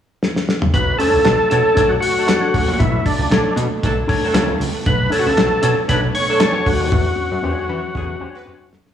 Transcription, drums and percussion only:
0.23 snare
0.36 snare
0.49 snare
0.62 mid tom
0.74 kick, closed hi-hat
1.00 open hi-hat
1.25 snare, clap, closed hi-hat
1.51 closed hi-hat
1.77 kick, closed hi-hat
2.02 open hi-hat
2.28 snare, clap, closed hi-hat
2.54 kick, open hi-hat
2.80 kick, closed hi-hat
3.06 kick, open hi-hat
3.32 snare, clap, closed hi-hat
3.57 closed hi-hat
3.83 kick, closed hi-hat
4.09 kick, open hi-hat
4.34 snare, clap, closed hi-hat
4.61 open hi-hat
4.86 kick, closed hi-hat
5.12 open hi-hat
5.38 snare, clap, closed hi-hat
5.63 closed hi-hat
5.89 kick, closed hi-hat
6.15 open hi-hat
6.40 snare, clap, closed hi-hat
6.66 kick, open hi-hat
6.92 kick
7.95 kick
8.73 snare
8.87 snare

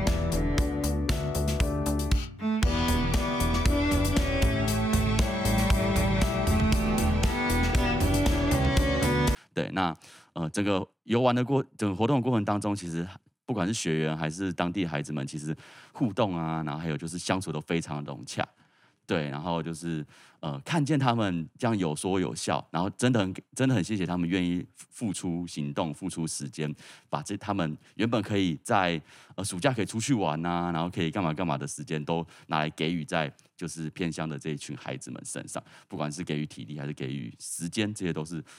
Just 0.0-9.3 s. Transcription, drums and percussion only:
0.07 kick, snare, closed hi-hat
0.32 closed hi-hat
0.58 kick, closed hi-hat
0.84 closed hi-hat
1.09 kick, snare, closed hi-hat
1.35 closed hi-hat
1.47 snare, closed hi-hat
1.60 kick, closed hi-hat
1.86 closed hi-hat
1.99 closed hi-hat
2.11 kick, crash
2.63 kick, crash
2.88 closed hi-hat, floor tom
3.14 kick, snare, closed hi-hat
3.40 closed hi-hat
3.53 snare
3.66 kick, closed hi-hat
3.91 closed hi-hat, floor tom
4.05 closed hi-hat
4.16 kick, snare, closed hi-hat
4.42 kick, closed hi-hat, floor tom
4.68 closed hi-hat
4.93 closed hi-hat, floor tom
5.19 kick, snare, closed hi-hat
5.45 closed hi-hat
5.58 snare, closed hi-hat
5.70 kick, closed hi-hat
5.96 closed hi-hat, floor tom
6.21 kick, snare, closed hi-hat
6.47 closed hi-hat, floor tom
6.60 floor tom
6.72 kick, closed hi-hat
6.98 closed hi-hat, floor tom
7.23 kick, snare, closed hi-hat
7.50 closed hi-hat
7.62 snare
7.75 kick, closed hi-hat
8.00 closed hi-hat, floor tom
8.14 closed hi-hat
8.26 kick, snare, closed hi-hat
8.51 closed hi-hat, floor tom
8.65 floor tom
8.77 kick, closed hi-hat
9.03 closed hi-hat, floor tom
9.27 kick, snare, closed hi-hat

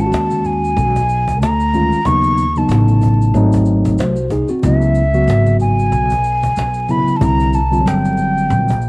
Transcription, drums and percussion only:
0.13 cajon slap, shaker
0.31 high conga, shaker
0.45 low conga, shaker
0.63 cajon slap, shaker
0.78 low conga, shaker
0.96 cajon bass, shaker
1.09 shaker
1.28 cajon bass, high conga, shaker
1.42 cajon slap, shaker
1.60 shaker
1.74 high conga, low conga, shaker
1.93 cajon slap, shaker
2.05 cajon bass, shaker
2.24 cajon slap, shaker
2.38 shaker
2.56 cajon slap, shaker
2.69 cajon slap, shaker
2.88 high conga, shaker
3.01 cajon bass, low conga, shaker
3.21 cajon slap, shaker
3.34 cajon slap, low conga, shaker
3.52 cajon bass, shaker
3.65 shaker
3.85 cajon bass, high conga, shaker
3.98 cajon slap, shaker
4.16 shaker
4.30 cajon bass, high conga, low conga, shaker
4.48 cajon slap, shaker
4.63 cajon bass, shaker
4.81 cajon slap, shaker
4.95 shaker
5.14 shaker
5.28 cajon slap, shaker
5.46 high conga, shaker
5.60 low conga, shaker
5.79 cajon slap, shaker
5.92 low conga, shaker
6.10 cajon bass, shaker
6.24 shaker
6.43 cajon bass, high conga, shaker
6.56 cajon slap, shaker
6.74 shaker
6.89 high conga, low conga, shaker
7.08 shaker
7.21 cajon bass, shaker
7.40 cajon slap, shaker
7.53 shaker
7.73 cajon slap, shaker
7.87 cajon slap, shaker
8.05 high conga, shaker
8.17 high conga, low conga, shaker
8.37 cajon slap, high conga, shaker
8.50 low conga, shaker
8.68 cajon bass, shaker
8.81 shaker

